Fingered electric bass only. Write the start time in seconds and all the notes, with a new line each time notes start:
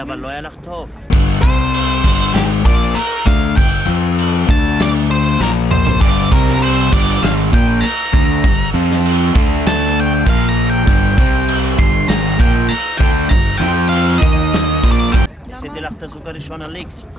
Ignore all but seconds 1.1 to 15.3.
1.13 G1
1.43 C2
2.05 G1
2.35 G#1
2.65 A#1
2.97 muted fingered electric bass stroke
3.26 D2
3.57 G1
3.88 F2
4.49 D2
5.40 A#1
6.01 G1
6.32 C2
6.92 G1
7.23 G#1
7.53 A#1
7.82 muted fingered electric bass stroke
8.14 D2
8.44 G1
8.74 F2
9.35 D2
10.26 A#1
10.87 G1
11.18 C2
11.79 G1
12.09 G#1
12.39 A#1
12.70 muted fingered electric bass stroke
13.00 D2
13.31 G1
13.61 F2
14.22 D#2
14.83 A#1
15.14 G1